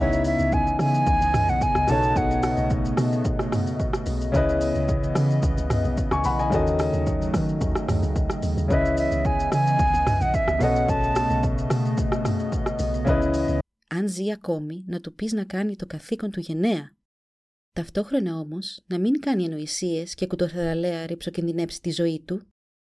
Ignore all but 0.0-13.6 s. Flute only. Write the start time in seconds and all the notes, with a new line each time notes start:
0.00 E5
0.26 E5
0.53 G#5
0.81 G#5
1.49 F#5
1.63 G#5
1.90 A5
2.17 F#5
8.72 E5
8.99 E5
9.26 G#5
9.53 G#5
10.22 F#5
10.35 E5
10.62 F#5
10.90 A5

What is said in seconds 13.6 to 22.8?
Αν ζει ακόμη, να του πεις να κάνει το καθήκον του γενναία. Ταυτόχρονα όμως να μην κάνει ανοησίες και κουτοθεραλέα ρηψοκινδυνεύσει τη ζωή του.